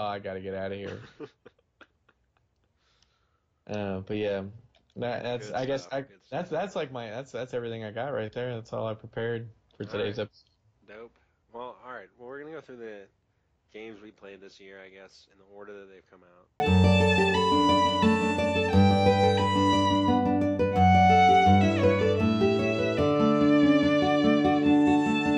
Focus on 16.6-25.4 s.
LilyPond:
<<
  \new Staff \with { instrumentName = "Violin" } { \time 3/4 \key d \major \tempo 4 = 86 a''4 b''4 a''4 | g''4 b''4 r4 | fis''4~ fis''16 e''16 cis''16 d''16 e''4 | d''2 a''4 | }
  \new Staff \with { instrumentName = "Nylon-string guitar" } { \time 3/4 \key d \major fis,16 d''16 a'16 g'16 a'16 d'16 d''16 d'16 a16 d'16 d''16 a'16 | g,16 d''16 b'16 a'16 b'16 d'16 d''16 d'16 b16 d'16 d''16 b'16 | fis,16 d''16 a'16 g'16 g,16 e'16 b'16 a'16 a,16 g'16 cis''16 b'16 | d16 a16 d'16 cis'16 d'16 fis'16 a16 fis'16 d'16 fis'16 a16 d'16 | }
>>